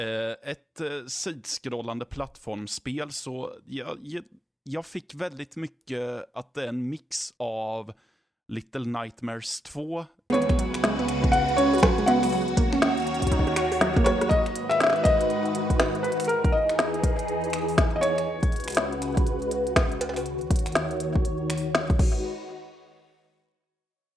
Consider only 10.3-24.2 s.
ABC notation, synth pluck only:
X:1
M:4/4
L:1/16
Q:"Swing 16ths" 1/4=121
K:G#m
V:1 name="Synth pluck"
B, F, F, z G, B, z4 C F F, G, B, F, | F, z A, C z4 D F F F F, A, F, z | z16 | z16 |
z16 | z16 | z16 |]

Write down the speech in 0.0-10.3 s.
Eh, ett eh, sidskrollande plattformsspel, så jag, jag, jag fick väldigt mycket att det är en mix av Little Nightmares 2,